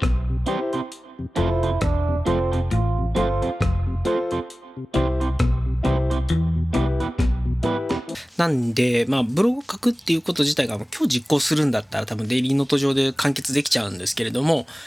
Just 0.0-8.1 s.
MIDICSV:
0, 0, Header, 1, 8, 480
1, 0, Start_track
1, 0, Tempo, 896325
1, 493, Time_signature, 4, 2, 24, 8
1, 4363, End_track
2, 0, Start_track
2, 0, Title_t, "Grand piano"
2, 0, Program_c, 0, 0
2, 249, Note_on_c, 0, 64, 94
2, 253, Note_on_c, 0, 67, 93
2, 256, Note_on_c, 0, 72, 101
2, 385, Note_off_c, 0, 64, 0
2, 387, Note_off_c, 0, 67, 0
2, 388, Note_off_c, 0, 72, 0
2, 732, Note_on_c, 0, 65, 96
2, 735, Note_on_c, 0, 69, 82
2, 738, Note_on_c, 0, 72, 110
2, 866, Note_off_c, 0, 65, 0
2, 867, Note_off_c, 0, 69, 0
2, 869, Note_off_c, 0, 72, 0
2, 1208, Note_on_c, 0, 65, 86
2, 1212, Note_on_c, 0, 69, 77
2, 1216, Note_on_c, 0, 72, 92
2, 1344, Note_off_c, 0, 65, 0
2, 1346, Note_off_c, 0, 69, 0
2, 1348, Note_off_c, 0, 72, 0
2, 1689, Note_on_c, 0, 65, 91
2, 1694, Note_on_c, 0, 69, 87
2, 1696, Note_on_c, 0, 72, 107
2, 1825, Note_off_c, 0, 65, 0
2, 1827, Note_off_c, 0, 69, 0
2, 1828, Note_off_c, 0, 72, 0
2, 2168, Note_on_c, 0, 65, 104
2, 2171, Note_on_c, 0, 69, 87
2, 2176, Note_on_c, 0, 72, 108
2, 2304, Note_off_c, 0, 65, 0
2, 2306, Note_off_c, 0, 69, 0
2, 2308, Note_off_c, 0, 72, 0
2, 2645, Note_on_c, 0, 64, 104
2, 2648, Note_on_c, 0, 67, 85
2, 2650, Note_on_c, 0, 72, 98
2, 2782, Note_off_c, 0, 64, 0
2, 2784, Note_off_c, 0, 67, 0
2, 2785, Note_off_c, 0, 72, 0
2, 3122, Note_on_c, 0, 64, 90
2, 3126, Note_on_c, 0, 67, 79
2, 3128, Note_on_c, 0, 72, 93
2, 3261, Note_off_c, 0, 64, 0
2, 3263, Note_off_c, 0, 67, 0
2, 3264, Note_off_c, 0, 72, 0
2, 3605, Note_on_c, 0, 64, 84
2, 3609, Note_on_c, 0, 67, 89
2, 3611, Note_on_c, 0, 71, 101
2, 3742, Note_off_c, 0, 64, 0
2, 3745, Note_off_c, 0, 67, 0
2, 3746, Note_off_c, 0, 71, 0
2, 4084, Note_on_c, 0, 64, 91
2, 4088, Note_on_c, 0, 67, 81
2, 4091, Note_on_c, 0, 71, 110
2, 4222, Note_off_c, 0, 64, 0
2, 4224, Note_off_c, 0, 67, 0
2, 4226, Note_off_c, 0, 71, 0
2, 4322, Note_on_c, 0, 52, 61
2, 4327, Note_on_c, 0, 57, 52
2, 4329, Note_on_c, 0, 60, 62
2, 4363, Note_off_c, 0, 52, 0
2, 4363, Note_off_c, 0, 57, 0
2, 4363, Note_off_c, 0, 60, 0
2, 4363, End_track
3, 0, Start_track
3, 0, Title_t, "Clean electric guitar"
3, 0, Program_c, 1, 27
3, 248, Note_on_c, 1, 60, 87
3, 251, Note_on_c, 1, 64, 84
3, 255, Note_on_c, 1, 67, 93
3, 256, Note_on_c, 1, 72, 112
3, 311, Note_off_c, 1, 60, 0
3, 313, Note_off_c, 1, 64, 0
3, 315, Note_off_c, 1, 67, 0
3, 315, Note_off_c, 1, 72, 0
3, 392, Note_on_c, 1, 72, 69
3, 396, Note_on_c, 1, 67, 57
3, 401, Note_on_c, 1, 64, 54
3, 402, Note_on_c, 1, 60, 51
3, 427, Note_off_c, 1, 72, 0
3, 428, Note_off_c, 1, 67, 0
3, 431, Note_off_c, 1, 60, 0
3, 431, Note_off_c, 1, 64, 0
3, 728, Note_on_c, 1, 60, 90
3, 730, Note_on_c, 1, 65, 86
3, 733, Note_on_c, 1, 69, 103
3, 735, Note_on_c, 1, 72, 106
3, 791, Note_off_c, 1, 60, 0
3, 792, Note_off_c, 1, 65, 0
3, 793, Note_off_c, 1, 69, 0
3, 795, Note_off_c, 1, 72, 0
3, 872, Note_on_c, 1, 72, 61
3, 876, Note_on_c, 1, 69, 53
3, 877, Note_on_c, 1, 65, 51
3, 881, Note_on_c, 1, 60, 49
3, 906, Note_off_c, 1, 72, 0
3, 908, Note_off_c, 1, 69, 0
3, 909, Note_off_c, 1, 65, 0
3, 911, Note_off_c, 1, 60, 0
3, 1207, Note_on_c, 1, 60, 80
3, 1213, Note_on_c, 1, 65, 88
3, 1215, Note_on_c, 1, 69, 81
3, 1217, Note_on_c, 1, 72, 88
3, 1271, Note_off_c, 1, 60, 0
3, 1274, Note_off_c, 1, 65, 0
3, 1275, Note_off_c, 1, 69, 0
3, 1276, Note_off_c, 1, 72, 0
3, 1347, Note_on_c, 1, 72, 64
3, 1351, Note_on_c, 1, 69, 57
3, 1353, Note_on_c, 1, 65, 53
3, 1357, Note_on_c, 1, 60, 46
3, 1384, Note_off_c, 1, 72, 0
3, 1386, Note_off_c, 1, 69, 0
3, 1387, Note_off_c, 1, 65, 0
3, 1389, Note_off_c, 1, 60, 0
3, 1686, Note_on_c, 1, 60, 83
3, 1688, Note_on_c, 1, 65, 84
3, 1692, Note_on_c, 1, 69, 89
3, 1696, Note_on_c, 1, 72, 100
3, 1750, Note_off_c, 1, 60, 0
3, 1751, Note_off_c, 1, 65, 0
3, 1753, Note_off_c, 1, 69, 0
3, 1755, Note_off_c, 1, 72, 0
3, 1832, Note_on_c, 1, 72, 74
3, 1835, Note_on_c, 1, 69, 66
3, 1839, Note_on_c, 1, 65, 63
3, 1841, Note_on_c, 1, 60, 62
3, 1866, Note_off_c, 1, 72, 0
3, 1868, Note_off_c, 1, 69, 0
3, 1870, Note_off_c, 1, 65, 0
3, 1871, Note_off_c, 1, 60, 0
3, 2169, Note_on_c, 1, 60, 81
3, 2173, Note_on_c, 1, 65, 87
3, 2176, Note_on_c, 1, 69, 88
3, 2178, Note_on_c, 1, 72, 79
3, 2232, Note_off_c, 1, 60, 0
3, 2234, Note_off_c, 1, 65, 0
3, 2235, Note_off_c, 1, 69, 0
3, 2236, Note_off_c, 1, 72, 0
3, 2312, Note_on_c, 1, 72, 74
3, 2316, Note_on_c, 1, 69, 65
3, 2318, Note_on_c, 1, 65, 58
3, 2322, Note_on_c, 1, 60, 52
3, 2347, Note_off_c, 1, 72, 0
3, 2348, Note_off_c, 1, 69, 0
3, 2349, Note_off_c, 1, 65, 0
3, 2351, Note_off_c, 1, 60, 0
3, 2645, Note_on_c, 1, 60, 89
3, 2651, Note_on_c, 1, 64, 91
3, 2652, Note_on_c, 1, 67, 104
3, 2654, Note_on_c, 1, 72, 100
3, 2710, Note_off_c, 1, 60, 0
3, 2712, Note_off_c, 1, 64, 0
3, 2713, Note_off_c, 1, 67, 0
3, 2714, Note_off_c, 1, 72, 0
3, 2786, Note_on_c, 1, 72, 59
3, 2790, Note_on_c, 1, 67, 63
3, 2793, Note_on_c, 1, 64, 63
3, 2795, Note_on_c, 1, 60, 47
3, 2823, Note_off_c, 1, 72, 0
3, 2825, Note_off_c, 1, 67, 0
3, 2827, Note_off_c, 1, 64, 0
3, 2828, Note_off_c, 1, 60, 0
3, 3127, Note_on_c, 1, 60, 73
3, 3132, Note_on_c, 1, 64, 90
3, 3134, Note_on_c, 1, 67, 80
3, 3137, Note_on_c, 1, 72, 93
3, 3190, Note_off_c, 1, 60, 0
3, 3193, Note_off_c, 1, 64, 0
3, 3194, Note_off_c, 1, 67, 0
3, 3195, Note_off_c, 1, 72, 0
3, 3268, Note_on_c, 1, 72, 64
3, 3272, Note_on_c, 1, 67, 66
3, 3273, Note_on_c, 1, 64, 54
3, 3278, Note_on_c, 1, 60, 55
3, 3304, Note_off_c, 1, 72, 0
3, 3306, Note_off_c, 1, 67, 0
3, 3307, Note_off_c, 1, 64, 0
3, 3309, Note_off_c, 1, 60, 0
3, 3604, Note_on_c, 1, 59, 83
3, 3609, Note_on_c, 1, 64, 81
3, 3612, Note_on_c, 1, 67, 93
3, 3614, Note_on_c, 1, 71, 90
3, 3669, Note_off_c, 1, 59, 0
3, 3672, Note_off_c, 1, 64, 0
3, 3673, Note_off_c, 1, 67, 0
3, 3674, Note_off_c, 1, 71, 0
3, 3750, Note_on_c, 1, 71, 71
3, 3754, Note_on_c, 1, 67, 67
3, 3758, Note_on_c, 1, 64, 63
3, 3759, Note_on_c, 1, 59, 61
3, 3785, Note_off_c, 1, 71, 0
3, 3787, Note_off_c, 1, 67, 0
3, 3789, Note_off_c, 1, 64, 0
3, 3790, Note_off_c, 1, 59, 0
3, 4089, Note_on_c, 1, 59, 82
3, 4093, Note_on_c, 1, 64, 75
3, 4097, Note_on_c, 1, 67, 74
3, 4100, Note_on_c, 1, 71, 96
3, 4151, Note_off_c, 1, 59, 0
3, 4154, Note_off_c, 1, 64, 0
3, 4155, Note_off_c, 1, 67, 0
3, 4157, Note_off_c, 1, 71, 0
3, 4229, Note_on_c, 1, 71, 61
3, 4232, Note_on_c, 1, 67, 65
3, 4236, Note_on_c, 1, 64, 53
3, 4239, Note_on_c, 1, 59, 52
3, 4265, Note_off_c, 1, 71, 0
3, 4266, Note_off_c, 1, 67, 0
3, 4268, Note_off_c, 1, 64, 0
3, 4269, Note_off_c, 1, 59, 0
3, 4363, End_track
4, 0, Start_track
4, 0, Title_t, "Trombone"
4, 0, Program_c, 2, 57
4, 731, Note_on_c, 2, 64, 89
4, 973, Note_on_c, 2, 62, 106
4, 982, Note_off_c, 2, 64, 0
4, 1165, Note_off_c, 2, 62, 0
4, 1218, Note_on_c, 2, 60, 106
4, 1408, Note_off_c, 2, 60, 0
4, 1459, Note_on_c, 2, 65, 80
4, 1649, Note_off_c, 2, 65, 0
4, 1698, Note_on_c, 2, 65, 90
4, 1888, Note_off_c, 2, 65, 0
4, 4363, End_track
5, 0, Start_track
5, 0, Title_t, "Tonewheel organ"
5, 0, Program_c, 3, 16
5, 158, Note_on_c, 3, 48, 56
5, 198, Note_off_c, 3, 48, 0
5, 253, Note_on_c, 3, 52, 79
5, 255, Note_on_c, 3, 55, 69
5, 256, Note_on_c, 3, 60, 87
5, 313, Note_off_c, 3, 52, 0
5, 313, Note_off_c, 3, 55, 0
5, 314, Note_off_c, 3, 60, 0
5, 396, Note_on_c, 3, 48, 57
5, 437, Note_off_c, 3, 48, 0
5, 637, Note_on_c, 3, 41, 53
5, 637, Note_on_c, 3, 48, 58
5, 677, Note_off_c, 3, 41, 0
5, 677, Note_off_c, 3, 48, 0
5, 733, Note_on_c, 3, 53, 74
5, 735, Note_on_c, 3, 57, 65
5, 736, Note_on_c, 3, 60, 91
5, 792, Note_off_c, 3, 53, 0
5, 793, Note_off_c, 3, 57, 0
5, 794, Note_off_c, 3, 60, 0
5, 875, Note_on_c, 3, 41, 56
5, 875, Note_on_c, 3, 48, 57
5, 916, Note_off_c, 3, 41, 0
5, 916, Note_off_c, 3, 48, 0
5, 1116, Note_on_c, 3, 41, 62
5, 1117, Note_on_c, 3, 48, 60
5, 1157, Note_off_c, 3, 41, 0
5, 1157, Note_off_c, 3, 48, 0
5, 1215, Note_on_c, 3, 53, 71
5, 1215, Note_on_c, 3, 57, 68
5, 1217, Note_on_c, 3, 60, 77
5, 1273, Note_off_c, 3, 53, 0
5, 1273, Note_off_c, 3, 57, 0
5, 1274, Note_off_c, 3, 60, 0
5, 1356, Note_on_c, 3, 41, 57
5, 1356, Note_on_c, 3, 48, 61
5, 1397, Note_off_c, 3, 41, 0
5, 1397, Note_off_c, 3, 48, 0
5, 1595, Note_on_c, 3, 48, 59
5, 1596, Note_on_c, 3, 41, 59
5, 1636, Note_off_c, 3, 48, 0
5, 1637, Note_off_c, 3, 41, 0
5, 1689, Note_on_c, 3, 53, 76
5, 1692, Note_on_c, 3, 57, 67
5, 1694, Note_on_c, 3, 60, 78
5, 1750, Note_off_c, 3, 53, 0
5, 1752, Note_off_c, 3, 57, 0
5, 1753, Note_off_c, 3, 60, 0
5, 1831, Note_on_c, 3, 41, 60
5, 1831, Note_on_c, 3, 48, 60
5, 1874, Note_off_c, 3, 41, 0
5, 1874, Note_off_c, 3, 48, 0
5, 2071, Note_on_c, 3, 48, 66
5, 2072, Note_on_c, 3, 41, 67
5, 2114, Note_off_c, 3, 48, 0
5, 2115, Note_off_c, 3, 41, 0
5, 2169, Note_on_c, 3, 53, 80
5, 2171, Note_on_c, 3, 57, 75
5, 2172, Note_on_c, 3, 60, 82
5, 2230, Note_off_c, 3, 53, 0
5, 2231, Note_off_c, 3, 57, 0
5, 2232, Note_off_c, 3, 60, 0
5, 2311, Note_on_c, 3, 41, 52
5, 2313, Note_on_c, 3, 48, 52
5, 2354, Note_off_c, 3, 41, 0
5, 2355, Note_off_c, 3, 48, 0
5, 2552, Note_on_c, 3, 48, 65
5, 2595, Note_off_c, 3, 48, 0
5, 2650, Note_on_c, 3, 52, 77
5, 2650, Note_on_c, 3, 55, 69
5, 2653, Note_on_c, 3, 60, 81
5, 2711, Note_off_c, 3, 52, 0
5, 2711, Note_off_c, 3, 55, 0
5, 2712, Note_off_c, 3, 60, 0
5, 2792, Note_on_c, 3, 48, 57
5, 2835, Note_off_c, 3, 48, 0
5, 3031, Note_on_c, 3, 48, 60
5, 3074, Note_off_c, 3, 48, 0
5, 3126, Note_on_c, 3, 52, 73
5, 3128, Note_on_c, 3, 55, 67
5, 3130, Note_on_c, 3, 60, 81
5, 3189, Note_off_c, 3, 52, 0
5, 3190, Note_off_c, 3, 55, 0
5, 3191, Note_off_c, 3, 60, 0
5, 3268, Note_on_c, 3, 48, 55
5, 3313, Note_off_c, 3, 48, 0
5, 3509, Note_on_c, 3, 40, 61
5, 3509, Note_on_c, 3, 47, 61
5, 3553, Note_off_c, 3, 40, 0
5, 3553, Note_off_c, 3, 47, 0
5, 3606, Note_on_c, 3, 52, 73
5, 3608, Note_on_c, 3, 55, 67
5, 3609, Note_on_c, 3, 59, 80
5, 3668, Note_off_c, 3, 52, 0
5, 3669, Note_off_c, 3, 55, 0
5, 3670, Note_off_c, 3, 59, 0
5, 3748, Note_on_c, 3, 40, 59
5, 3751, Note_on_c, 3, 47, 62
5, 3793, Note_off_c, 3, 40, 0
5, 3794, Note_off_c, 3, 47, 0
5, 3992, Note_on_c, 3, 40, 57
5, 3992, Note_on_c, 3, 47, 58
5, 4034, Note_off_c, 3, 40, 0
5, 4035, Note_off_c, 3, 47, 0
5, 4091, Note_on_c, 3, 52, 81
5, 4092, Note_on_c, 3, 55, 64
5, 4093, Note_on_c, 3, 59, 84
5, 4151, Note_off_c, 3, 52, 0
5, 4152, Note_off_c, 3, 55, 0
5, 4152, Note_off_c, 3, 59, 0
5, 4231, Note_on_c, 3, 40, 55
5, 4231, Note_on_c, 3, 47, 57
5, 4274, Note_off_c, 3, 40, 0
5, 4274, Note_off_c, 3, 47, 0
5, 4363, End_track
6, 0, Start_track
6, 0, Title_t, "Clean electric guitar"
6, 0, Program_c, 4, 27
6, 10, Note_on_c, 4, 47, 73
6, 155, Note_off_c, 4, 47, 0
6, 733, Note_on_c, 4, 41, 87
6, 877, Note_off_c, 4, 41, 0
6, 974, Note_on_c, 4, 40, 76
6, 1118, Note_off_c, 4, 40, 0
6, 1214, Note_on_c, 4, 41, 74
6, 1358, Note_off_c, 4, 41, 0
6, 1454, Note_on_c, 4, 45, 88
6, 1597, Note_off_c, 4, 45, 0
6, 1694, Note_on_c, 4, 43, 75
6, 1778, Note_off_c, 4, 43, 0
6, 1934, Note_on_c, 4, 41, 90
6, 2078, Note_off_c, 4, 41, 0
6, 2654, Note_on_c, 4, 48, 83
6, 2798, Note_off_c, 4, 48, 0
6, 2894, Note_on_c, 4, 47, 86
6, 3037, Note_off_c, 4, 47, 0
6, 3133, Note_on_c, 4, 48, 77
6, 3277, Note_off_c, 4, 48, 0
6, 3374, Note_on_c, 4, 52, 86
6, 3518, Note_off_c, 4, 52, 0
6, 3611, Note_on_c, 4, 48, 72
6, 3696, Note_off_c, 4, 48, 0
6, 3854, Note_on_c, 4, 47, 84
6, 3998, Note_off_c, 4, 47, 0
6, 4363, End_track
7, 0, Start_track
7, 0, Title_t, "Fingered electric bass"
7, 0, Program_c, 5, 33
7, 17, Note_on_c, 5, 35, 90
7, 231, Note_off_c, 5, 35, 0
7, 741, Note_on_c, 5, 29, 98
7, 953, Note_off_c, 5, 29, 0
7, 975, Note_on_c, 5, 28, 94
7, 1190, Note_off_c, 5, 28, 0
7, 1217, Note_on_c, 5, 29, 90
7, 1431, Note_off_c, 5, 29, 0
7, 1460, Note_on_c, 5, 33, 99
7, 1672, Note_off_c, 5, 33, 0
7, 1698, Note_on_c, 5, 31, 87
7, 1822, Note_off_c, 5, 31, 0
7, 1934, Note_on_c, 5, 29, 96
7, 2149, Note_off_c, 5, 29, 0
7, 2656, Note_on_c, 5, 36, 103
7, 2870, Note_off_c, 5, 36, 0
7, 2895, Note_on_c, 5, 35, 97
7, 3109, Note_off_c, 5, 35, 0
7, 3138, Note_on_c, 5, 36, 94
7, 3351, Note_off_c, 5, 36, 0
7, 3375, Note_on_c, 5, 40, 109
7, 3590, Note_off_c, 5, 40, 0
7, 3619, Note_on_c, 5, 36, 88
7, 3742, Note_off_c, 5, 36, 0
7, 3853, Note_on_c, 5, 35, 88
7, 4068, Note_off_c, 5, 35, 0
7, 4363, End_track
8, 0, Start_track
8, 0, Title_t, "Drums"
8, 13, Note_on_c, 9, 36, 103
8, 18, Note_on_c, 9, 37, 101
8, 19, Note_on_c, 9, 42, 80
8, 66, Note_off_c, 9, 36, 0
8, 71, Note_off_c, 9, 37, 0
8, 73, Note_off_c, 9, 42, 0
8, 249, Note_on_c, 9, 42, 85
8, 302, Note_off_c, 9, 42, 0
8, 390, Note_on_c, 9, 42, 55
8, 444, Note_off_c, 9, 42, 0
8, 492, Note_on_c, 9, 42, 98
8, 545, Note_off_c, 9, 42, 0
8, 729, Note_on_c, 9, 42, 77
8, 783, Note_off_c, 9, 42, 0
8, 873, Note_on_c, 9, 42, 57
8, 927, Note_off_c, 9, 42, 0
8, 970, Note_on_c, 9, 42, 112
8, 973, Note_on_c, 9, 36, 121
8, 973, Note_on_c, 9, 37, 119
8, 1023, Note_off_c, 9, 42, 0
8, 1027, Note_off_c, 9, 36, 0
8, 1027, Note_off_c, 9, 37, 0
8, 1213, Note_on_c, 9, 42, 72
8, 1266, Note_off_c, 9, 42, 0
8, 1355, Note_on_c, 9, 42, 61
8, 1409, Note_off_c, 9, 42, 0
8, 1452, Note_on_c, 9, 42, 87
8, 1506, Note_off_c, 9, 42, 0
8, 1694, Note_on_c, 9, 42, 89
8, 1747, Note_off_c, 9, 42, 0
8, 1833, Note_on_c, 9, 42, 52
8, 1887, Note_off_c, 9, 42, 0
8, 1931, Note_on_c, 9, 36, 107
8, 1939, Note_on_c, 9, 37, 114
8, 1940, Note_on_c, 9, 42, 83
8, 1985, Note_off_c, 9, 36, 0
8, 1992, Note_off_c, 9, 37, 0
8, 1994, Note_off_c, 9, 42, 0
8, 2169, Note_on_c, 9, 42, 85
8, 2223, Note_off_c, 9, 42, 0
8, 2306, Note_on_c, 9, 42, 54
8, 2360, Note_off_c, 9, 42, 0
8, 2411, Note_on_c, 9, 42, 94
8, 2464, Note_off_c, 9, 42, 0
8, 2645, Note_on_c, 9, 42, 81
8, 2699, Note_off_c, 9, 42, 0
8, 2791, Note_on_c, 9, 42, 56
8, 2844, Note_off_c, 9, 42, 0
8, 2888, Note_on_c, 9, 42, 104
8, 2891, Note_on_c, 9, 36, 120
8, 2892, Note_on_c, 9, 37, 119
8, 2942, Note_off_c, 9, 42, 0
8, 2944, Note_off_c, 9, 36, 0
8, 2945, Note_off_c, 9, 37, 0
8, 3131, Note_on_c, 9, 42, 75
8, 3184, Note_off_c, 9, 42, 0
8, 3273, Note_on_c, 9, 42, 66
8, 3326, Note_off_c, 9, 42, 0
8, 3367, Note_on_c, 9, 42, 93
8, 3420, Note_off_c, 9, 42, 0
8, 3609, Note_on_c, 9, 42, 85
8, 3663, Note_off_c, 9, 42, 0
8, 3750, Note_on_c, 9, 42, 51
8, 3804, Note_off_c, 9, 42, 0
8, 3849, Note_on_c, 9, 36, 97
8, 3852, Note_on_c, 9, 38, 61
8, 3856, Note_on_c, 9, 42, 90
8, 3902, Note_off_c, 9, 36, 0
8, 3905, Note_off_c, 9, 38, 0
8, 3910, Note_off_c, 9, 42, 0
8, 4086, Note_on_c, 9, 42, 78
8, 4090, Note_on_c, 9, 45, 95
8, 4140, Note_off_c, 9, 42, 0
8, 4143, Note_off_c, 9, 45, 0
8, 4227, Note_on_c, 9, 42, 60
8, 4234, Note_on_c, 9, 38, 102
8, 4280, Note_off_c, 9, 42, 0
8, 4287, Note_off_c, 9, 38, 0
8, 4332, Note_on_c, 9, 42, 92
8, 4363, Note_off_c, 9, 42, 0
8, 4363, End_track
0, 0, End_of_file